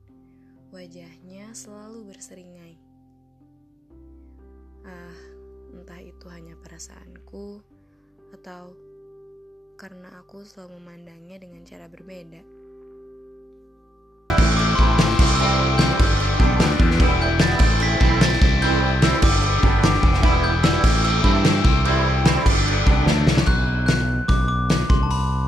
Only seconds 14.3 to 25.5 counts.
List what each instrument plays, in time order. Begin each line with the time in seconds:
Already playing: glockenspiel E6
14.37 fingered electric bass A1, overdriven electric guitar A2 E3 A3 C4 E4, string machine E4 C5 A5 C6, kick, crash
14.57 overdriven electric guitar E3 A3 C4, glockenspiel D6, crash
14.61 overdriven electric guitar E4
14.75 fingered electric bass A1, overdriven electric guitar A3 C4 E4, glockenspiel C6, kick
14.81 overdriven electric guitar A2 E3
14.98 overdriven electric guitar E3 A3 C4, snare, crash
15.03 overdriven electric guitar E4
15.10 snare
15.19 fingered electric bass C2, overdriven electric guitar C3 G3 C4 E4, string machine A4 G5, kick, crash
15.35 overdriven electric guitar C3 E3, glockenspiel E6
15.40 overdriven electric guitar G3 C4 E4 G4, crash
15.59 overdriven electric guitar G3 C4 E4
15.78 overdriven electric guitar C3 E3 G3 C4 G4, glockenspiel G6, snare, crash
15.83 overdriven electric guitar E4
15.99 fingered electric bass G1, overdriven electric guitar D3 G3 B3 D4, string machine D4 B4 B5, kick, crash
16.04 overdriven electric guitar G2
16.20 overdriven electric guitar D3 G3 B3 D4, crash
16.39 fingered electric bass B1, overdriven electric guitar D3 G3 B3 D4 G4, kick
16.43 overdriven electric guitar G2
16.60 fingered electric bass D2, overdriven electric guitar D3 G3 B3 D4, snare, crash
16.70 snare
16.80 fingered electric bass E2, overdriven electric guitar G3 B3 D4, kick
16.91 snare
16.98 fingered electric bass E1, overdriven electric guitar E3 G3 B3, string machine E4 G5 B5, kick, crash
17.02 overdriven electric guitar E4
17.20 overdriven electric guitar G3 B3 E4, glockenspiel G6
17.39 overdriven electric guitar E3 G3 B3 E4, glockenspiel A6, snare, crash
17.59 fingered electric bass A1, overdriven electric guitar A2 E3 A3 C4 E4, string machine E4 C5 A5 C6, kick, crash
17.79 overdriven electric guitar E3 A3 C4 E4, glockenspiel B6, crash
18.00 fingered electric bass B1, overdriven electric guitar A2 E3 A3 C4 E4, kick
18.20 overdriven electric guitar E3 A3 C4 E4, glockenspiel A6, snare, crash
18.33 snare
18.41 fingered electric bass C2, overdriven electric guitar C3 G3 C4 E4, string machine E4 A4 G5, kick
18.60 overdriven electric guitar C3 E3 G3 C4 E4, glockenspiel G6, crash
18.82 overdriven electric guitar G3 C4 E4
19.02 overdriven electric guitar C3 E3 G3 C4 E4, glockenspiel E6, snare, crash
19.22 fingered electric bass G1, overdriven electric guitar G2 D3 G3 B3 D4, string machine D4 B4 G5 B5, glockenspiel D6, kick, crash
19.43 overdriven electric guitar D3 G3 B3 D4, crash
19.63 fingered electric bass G1, overdriven electric guitar G2 D3 G3 B3 D4 G4, kick
19.82 overdriven electric guitar D3 G3 B3, glockenspiel D6, snare, crash
19.86 overdriven electric guitar D4
19.94 snare
20.02 fingered electric bass F1, overdriven electric guitar G3 B3 D4, kick
20.13 snare
20.22 fingered electric bass E1, overdriven electric guitar E3 G3 B3 E4, string machine E4, kick, crash
20.42 overdriven electric guitar G3 B3 E4, glockenspiel G6
20.63 overdriven electric guitar E3 G3 B3 E4, glockenspiel E6, snare, crash
20.83 fingered electric bass A1, overdriven electric guitar E3 A3 C4 E4, string machine C5 A5 C6, kick, crash
20.88 overdriven electric guitar A2
21.04 overdriven electric guitar E3 A3 C4 E4, glockenspiel E6, crash
21.24 fingered electric bass G2, overdriven electric guitar A2 E3 A3 C4 E4, kick
21.44 overdriven electric guitar E3 A3 C4 E4, snare, crash
21.64 fingered electric bass C2, overdriven electric guitar C3 G3 C4 E4, string machine A4 G5, kick
21.84 overdriven electric guitar C3 E3 G3 C4 E4, crash
22.05 overdriven electric guitar G3 C4 E4
22.24 overdriven electric guitar C3 E3 G3 C4, snare, crash
22.29 overdriven electric guitar E4
22.45 fingered electric bass G1, overdriven electric guitar G2 D3 G3 B3 D4, string machine D4 B4 B5, kick, crash
22.65 overdriven electric guitar D3 G3 B3 D4, crash
22.86 fingered electric bass C2, overdriven electric guitar G2 D3 G3 B3 D4 G4, kick
23.05 fingered electric bass D2, overdriven electric guitar D3 F#3 A3 D4, string machine A4 F#5 A5, snare
23.26 fingered electric bass C2, overdriven electric guitar F#3 A3 D4, snare
23.37 snare
23.46 fingered electric bass B1, glockenspiel F#6, kick, crash
23.86 glockenspiel F#6, snare, open hi-hat
24.28 fingered electric bass B1, glockenspiel D6, kick, open hi-hat
24.48 glockenspiel D6
24.70 snare, open hi-hat
24.90 fingered electric bass C2, glockenspiel C6, kick
25.03 glockenspiel A5
25.11 glockenspiel B5, open hi-hat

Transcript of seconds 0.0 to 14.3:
Wajahnya selalu berseringai. Ah, entah itu hanya perasaanku atau karena aku selalu memandangnya dengan cara berbeda.